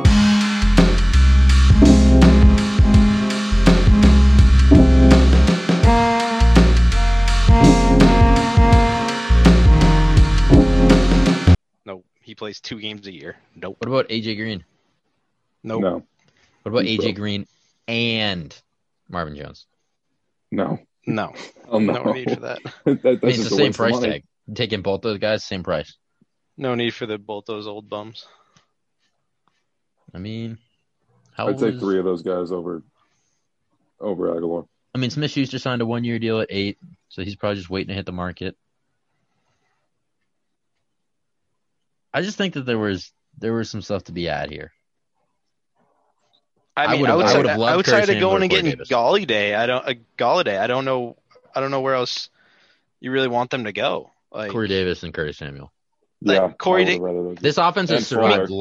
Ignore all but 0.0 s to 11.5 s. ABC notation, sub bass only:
X:1
M:4/4
L:1/16
Q:"Swing 16ths" 1/4=83
K:Fm
V:1 name="Sub bass" clef=bass
z3 F,,,3 C,,8 z2 | z3 F,,,3 C,,8 z2 | z3 B,,,3 F,,,8 z2 | z3 B,,,3 F,,,8 z F,, |]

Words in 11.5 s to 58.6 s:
no. He plays two games a year. Nope. What about AJ Green? Nope. No. What about He's AJ broke. Green and Marvin Jones? No. No. Oh, no. No need for that. that that's I mean, it's the same price money. tag. Taking both those guys, same price. No need for the both those old bums. I mean, how I'd take three of those guys over over Agholor. I mean, Smith Schuster signed a one year deal at eight, so he's probably just waiting to hit the market. I just think that there was there was some stuff to be had here. I I mean, I outside, would've loved outside of going and getting. Golladay, I don't. Uh, Golladay, I don't know. I don't know where else you really want them to go. Like Corey Davis and Curtis Samuel. Like, yeah. Corey Da- This offense is And survived.